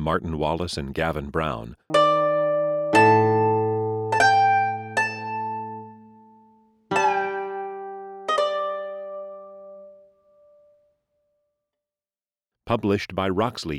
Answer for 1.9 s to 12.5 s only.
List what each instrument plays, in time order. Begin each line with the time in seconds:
Already playing: koto D#3
1.94 mandolin D5
2.93 koto A2, mandolin A5
4.12 mandolin A5
4.20 mandolin G5
4.97 mandolin A5
6.91 koto G3
6.96 mandolin G#5
7.14 mandolin G5
8.29 mandolin D#5
8.38 mandolin D5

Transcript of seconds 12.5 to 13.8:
published by Roxley